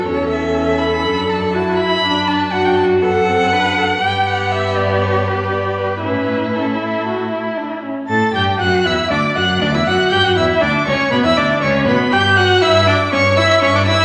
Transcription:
<<
  \new Staff \with { instrumentName = "Violin" } { \time 4/4 \key d \major \tempo 4 = 120 cis''8 e''4 b''4 a''4 b''8~ | b''8 a''8 fis''16 g''16 a''8 fis''2 | g''8 fis''8 e''8 d''8 cis''8 b'8 d''8 b'8 | b'4 a'2 r4 |
a'''8 g'''8 fis'''8 e'''8 d'''8 fis'''8 d'''16 e'''16 fis'''8 | g'''16 fis'''16 e'''8 d'''8 cis'''8 b''16 e'''16 d'''8 cis'''8 b''8 | g'''8 fis'''8 e'''8 d'''8 cis'''8 e'''8 cis'''16 d'''16 e'''8 | }
  \new Staff \with { instrumentName = "Violin" } { \time 4/4 \key d \major cis'2 d'4 e'4 | d'4 d'4 b8 c'8 d'4 | b2. b4 | cis'4 cis'8 e'8 fis'8 e'8 d'8 cis'8 |
a''8 g''8 fis''8 e''8 d''8 fis''8 d''16 e''16 fis''8 | g''16 fis''16 e''8 d''8 cis''8 b'16 e''16 d''8 cis''8 b'8 | g''8 fis''8 e''8 d''8 cis''8 e''8 cis''16 d''16 e''8 | }
  \new Staff \with { instrumentName = "Viola" } { \time 4/4 \key d \major a'2. fis'8 e'8 | d'4 fis'4 a'4 b'8 a'8 | g'1 | e'2.~ e'8 r8 |
a'8 g'8 fis'8 e'8 d'8 fis'8 d'16 e'16 fis'8 | g'16 fis'16 e'8 d'8 cis'8 b16 e'16 d'8 cis'8 b8 | g'8 fis'8 e'8 d'8 cis'8 e'8 cis'16 d'16 e'8 | }
  \new Staff \with { instrumentName = "Cello" } { \clef bass \time 4/4 \key d \major e,2 fis,2 | fis,1 | g,1 | a,2.~ a,8 r8 |
a,8 g,8 fis,8 e,8 d,8 fis,8 d,16 e,16 fis,8 | g,16 fis,16 e,8 d,8 cis,8 b,16 e,16 d,8 cis,8 b,8 | g,4 g,4 g,4 g,4 | }
>>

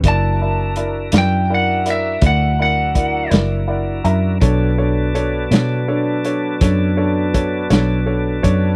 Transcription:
<<
  \new Staff \with { instrumentName = "Lead electric guitar" } { \time 12/8 \key fis \phrygian \tempo 4. = 55 a''4. g''8 fis''8 e''8 fis''8 fis''4 r4. | r1. | }
  \new Staff \with { instrumentName = "Upright piano" } { \time 12/8 \key fis \phrygian <e' ais' d''>8 <e' ais' d''>8 <e' ais' d''>8 <e' ais' d''>8 <e' ais' d''>8 <e' ais' d''>8 <e' ais' d''>8 <e' ais' d''>8 <e' ais' d''>8 <e' ais' d''>8 <e' ais' d'' fis''>8 <e' ais' e'' ais''>8 | <d' a' cis''>8 <d' a' cis''>8 <d' a' cis''>8 <d' a' cis''>8 <d' a' cis''>8 <d' a' cis''>8 <d' a' cis''>8 <d' a' cis''>8 <d' a' cis''>8 <d' a' cis''>8 <d' a' cis''>8 <d' a' cis''>8 | }
  \new Staff \with { instrumentName = "Tonewheel organ" } { \time 12/8 \key fis \phrygian <fis d' e' ais'>1. | <fis b d' a'>1. | }
  \new Staff \with { instrumentName = "Fingered electric bass" } { \clef bass \time 12/8 \key fis \phrygian fis,,4. fis,4. d,4. fis,,4 fis,8 | b,,4. b,4. fis,4. b,,4 fis,8 | }
  \new DrumStaff \with { instrumentName = "Drums" } \drummode { \time 12/8 <hh bd>4 hh8 <hh sn>4 hh8 <hh bd>4 <hh bd>8 <hh sn>4 hh8 | <hh bd>4 hh8 <hh sn>4 hh8 <hh bd sn>4 <hh bd>8 <hh sn>4 <hh bd>8 | }
>>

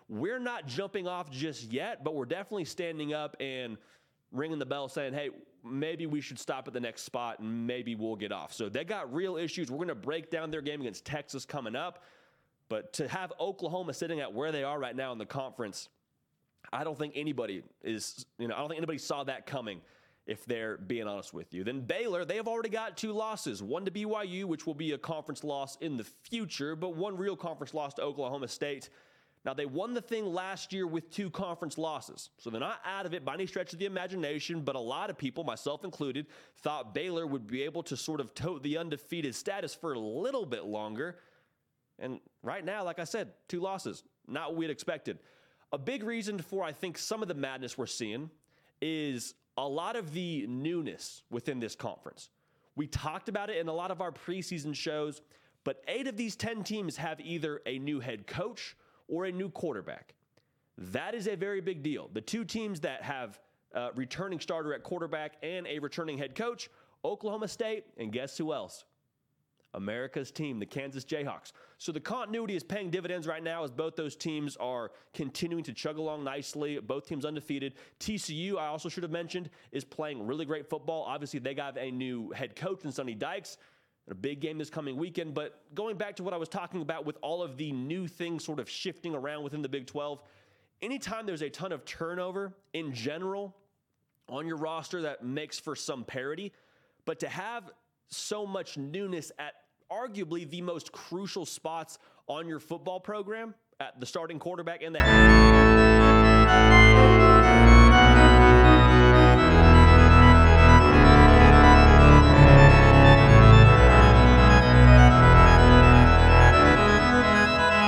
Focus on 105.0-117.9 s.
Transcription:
<<
  \new Staff \with { instrumentName = "Pipe organ" } { \time 3/4 \key e \major \tempo 4 = 126 a''8 cis'''8 a'8 e''8 a'8 e''8 | fis''8 c'''8 fis'8 e''8 fis''8 cis'''8 | fis''8 b''8 fis'8 dis''8 fis'8 dis''8 | e''16 gis'16 e''16 b''16 e''16 gis'16 e''16 b''16 e''16 gis'16 e''16 b''16 |
e''16 gis'16 e''16 b''16 e''16 gis'16 e''16 b''16 e''16 gis'16 e''16 b''16 | e''16 a'16 e''16 a''16 e''16 a'16 e''16 a''16 e''16 cis''16 e''16 a''16 | e''16 b'16 e''16 gis''16 e''16 b'16 e''16 gis''16 dis''16 b'16 dis''16 fis''16 | e''16 b'16 e''16 gis''16 e''16 b'16 e''16 gis''16 e''16 b'16 e''16 gis''16 |
e''16 b'16 e''16 gis''16 e''16 b'16 e''16 gis''16 e''16 b'16 e''16 gis''16 | }
  \new Staff \with { instrumentName = "Pipe organ" } { \clef bass \time 3/4 \key e \major << { a,4 cis'16 r8. cis'16 r8. | a,4 c'16 r8. ais,4 | b,8 dis'16 r16 b16 r16 dis'16 r16 b16 r16 dis'16 r16 | e,8 b,8 b8 b,8 r8 b,8 |
d,8 d8 b8 d8 r8 d8 | cis,8 cis8 cis'8 cis8 a,4 | b,8 gis8 b8 gis8 b,4 | e,8 b,8 b8 b,8 r8 b,8 |
d8 gis8 b8 gis8 r8 gis8 | } \\ { a,,2. | a,,2 ais,,4 | b,,2. | e,,2. |
d,,2. | cis,,2 a,,4 | b,,2 b,,4 | e,,2. |
d,8 r2 r8 | } >> }
>>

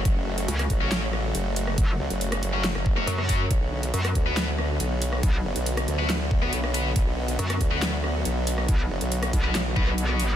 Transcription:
<<
  \new Staff \with { instrumentName = "Distorted electric guitar" } { \time 4/4 \key b \dorian \tempo 4 = 139 r4. r16 <fis cis' fis'>8 r4. r16 | r4. r16 <fis cis' fis'>16 r8. <fis cis' fis'>16 r8 <fis cis' fis'>16 r16 | r4. r16 <b fis' b'>8 r4. r16 | r4. r16 <b fis' b'>16 r8. <b fis' b'>16 r8 <b fis' b'>16 r16 |
r4. r16 <b fis' b'>8 r4. r16 | r4. r16 <b fis' b'>16 r8 <b fis' b'>16 r8 <b fis' b'>16 r8 | }
  \new Staff \with { instrumentName = "Supersaw synth" } { \clef bass \time 4/4 \key b \dorian <cis fis a fis'>1~ | <cis fis a fis'>1 | <d fis b fis'>1~ | <d fis b fis'>1~ |
<d fis b fis'>1~ | <d fis b fis'>1 | }
  \new Staff \with { instrumentName = "Wobble bass" } { \clef bass \time 4/4 \key b \dorian fis,,4 r8 a,,4. fis,,4 | r8 cis,16 fis,,8. fis,,8. fis,,8. r4 | b,,4 r8 d,4. b,,4 | r8 fis,,16 b,,8. d,4. b,,4 |
b,,4 r8 d,4. b,,4 | r8 fis,,16 b,,8. r8 b,,8 r4. | }
  \new Staff \with { instrumentName = "Wobble bass" } { \clef bass \time 4/4 \key b \dorian r4 cis,8 r2 r8 | fis,,8 r2 r8 fis,4 | r4 fis,8 r2 r8 | b,,8 r2. r8 |
r4 fis,8 r2 r8 | b,,8 r4 b,,8 r8 b,,4. | }
  \new DrumStaff \with { instrumentName = "Drums" } \drummode { \time 4/4 <hh bd>8. hh16 hh16 <hh ss>16 <hh bd>8 <hc hh sn>8 ss8 hh8 hho16 ss16 | <hh bd>8. hh16 hh16 <hh ss>16 hho8 <hc hh sn>16 ss16 bd16 ss16 hh16 ss16 <hho bd>8 | <hh bd>8. hh16 hh16 <hh ss>16 <hh bd>8 <hc hh sn>8 ss8 hh8 hho16 ss16 | <hh bd>8. hh16 hh16 <hh ss>16 hh8 <hc hh sn>8 bd16 ss16 hh16 ss16 hho8 |
<hh bd>8. hh16 hh16 <hh ss>16 <hh bd>8 <hc hh sn>8 ss8 hh8 hho16 ss16 | <hh bd>8. hh16 hh16 <hh ss>16 <hho bd>8 <hc hh sn>8 bd16 ss16 hh16 ss16 hho8 | }
>>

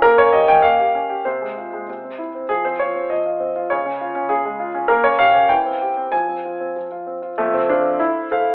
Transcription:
\new Staff \with { instrumentName = "Grand piano" } { \time 2/4 \key f \minor \tempo 4 = 98 << { bes'16 des''16 ees''16 g''16 f''4 | c''4. r8 | aes'16 c''16 des''8 ees''4 | des''4 aes'4 |
bes'16 des''16 f''8 g''4 | aes''4 r4 | \key f \major a16 c'16 d'8 e'4 | } \\ { bes16 des'16 g'16 des'16 bes16 g'16 des'16 g'16 | c16 aes16 f'16 aes16 c16 c'16 e'16 c'16 | f16 c'16 f'16 c'16 f16 f'16 c'16 f'16 | des16 des'16 f'16 des'16 des16 aes16 f'16 des'16 |
bes16 des'16 g'16 des'16 e16 c'16 g'16 c'16 | f16 c'16 f'16 c'16 f16 f'16 c'16 f'16 | f,8 <a' c'' f''>4 <a' c'' f''>8 | } >> }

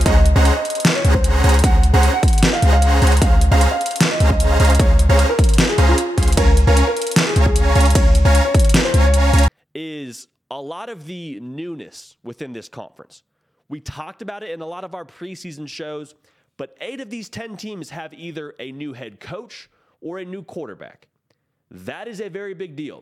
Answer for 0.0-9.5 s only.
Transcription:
<<
  \new Staff \with { instrumentName = "Grand piano" } { \time 4/4 \key des \major \tempo 4 = 152 ees''8 r16 ees''16 r16 ees''8 r8 des''16 r16 c''4 r16 | ges''8 r16 ges''16 r16 ges''8 r8 f''16 r16 f''4 r16 | f''8 r16 f''16 r16 f''8 r8 ees''16 r16 ees''4 r16 | des''8 r16 des''16 r16 bes'8 r8 aes'16 r16 f'4 r16 |
bes'8 r16 bes'16 r16 bes'8 r8 aes'16 r16 aes'4 r16 | des''8 r16 des''16 r16 des''8 r8 c''16 r16 des''4 r16 | }
  \new Staff \with { instrumentName = "Supersaw synth" } { \time 4/4 \key des \major <des' aes' c'' ges'' bes''>16 r8 <des' aes' c'' ges'' bes''>8 r4 r16 <des' aes' c'' ges'' bes''>4 <des' aes' c'' ges'' bes''>16 r16 | <des' aes' c'' ges'' bes''>16 r8 <des' aes' c'' ges'' bes''>8 r4 r16 <des' aes' c'' ges'' bes''>4 <des' aes' c'' ges'' bes''>16 r16 | <des' aes' c'' f'' bes''>16 r8 <des' aes' c'' f'' bes''>8 r4 r16 <des' aes' c'' f'' bes''>4 <des' aes' c'' f'' bes''>16 r16 | <des' aes' c'' f'' bes''>16 r8 <des' aes' c'' f'' bes''>8 r4 r16 <des' aes' c'' f'' bes''>8 r8 <des' aes' c'' f'' c'''>16 r16 |
<des' des'' f'' aes'' bes''>16 r8 <des' des'' f'' aes'' bes''>8 r4 r16 <des' des'' f'' aes'' bes''>4 <des' des'' f'' aes'' bes''>16 r16 | <des' des'' f'' aes'' bes''>16 r8 <des' des'' f'' aes'' bes''>8 r4 r16 <des' des'' f'' aes'' bes''>4 <des' des'' f'' aes'' bes''>16 r16 | }
  \new Staff \with { instrumentName = "808-style bass" } { \clef bass \time 4/4 \key des \major des,8. des,8 r4 r16 des,4 des,8 | des,8. des,8 r4 r16 des,4 des,8 | des,8. des,8 r4 r16 des,4 des,8 | des,8. des,8 r4 r16 des,8 r8 des,8 |
des,8. des,8 r4 r16 des,4 des,8 | des,8. des,8 r4 r16 des,4 des,8 | }
  \new DrumStaff \with { instrumentName = "Drums" } \drummode { \time 4/4 <hh bd>8 hh8 hh8 hh32 hh32 hh32 hh32 <hh sn>8 hh16 bd16 hh8 hh32 hh32 hh32 hh32 | <hh bd>8 hh8 hh8 <hh bd>32 hh32 hh32 hh32 <hh sn>8 hh8 hh8 hh32 hh32 hh32 hh32 | <hh bd>8 hh8 hh8 hh32 hh32 hh32 hh32 <hh sn>8 hh16 bd16 hh8 hh32 hh32 hh32 hh32 | <hh bd>8 hh8 hh8 <hh bd>32 hh32 hh32 hh32 <hh sn>8 hh8 hh8 <hh bd>32 hh32 hh32 hh32 |
<hh bd cymr>8 hh8 hh8 hh32 hh32 hh32 hh32 <hh sn>8 hh16 bd16 hh8 hh32 hh32 hh32 hh32 | <hh bd cymr>8 hh8 hh8 <hh bd>32 hh32 hh32 hh32 <hh sn>8 hh8 hh8 hh32 hh32 hh16 | }
>>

